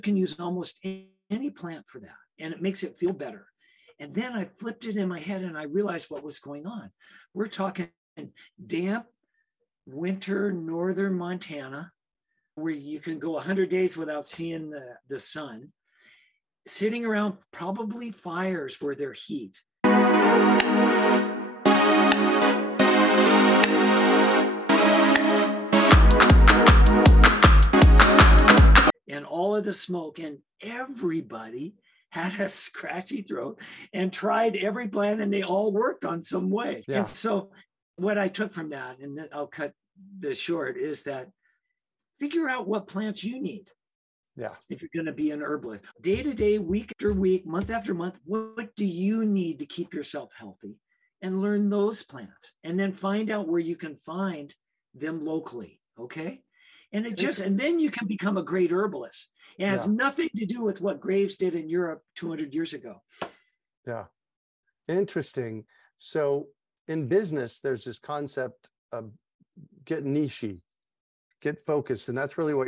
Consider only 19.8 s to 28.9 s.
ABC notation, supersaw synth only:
X:1
M:4/4
L:1/16
Q:"Swing 16ths" 1/4=158
K:G#m
V:1 name="Supersaw synth"
[G,B,DFB]3 [G,B,DFB] [G,B,DFA]8- [G,B,DFA]2 z2 | z3 [G,CDFG] [G,CDFd]6- [G,CDFd] [G,CDFB] z3 [G,^B,DFd] | [G,^B,DF^B]3 [G,B,DFB] [G,B,DFA]12 | z3 [G,CDEA] [G,CDEd]6- [G,CDEd] z3 [G,CDEc]2 |
[G,B,DFB]3 [G,B,DFB] [G,B,DFA]8- [G,B,DFA]2 z2 | z3 [G,CDFG] [G,CDFd]6- [G,CDFd] [G,CDFB] z3 [G,^B,DFd] |]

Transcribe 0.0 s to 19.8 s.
can use almost any plant for that and it makes it feel better and then i flipped it in my head and i realized what was going on we're talking damp winter northern montana where you can go 100 days without seeing the, the sun sitting around probably fires where there's heat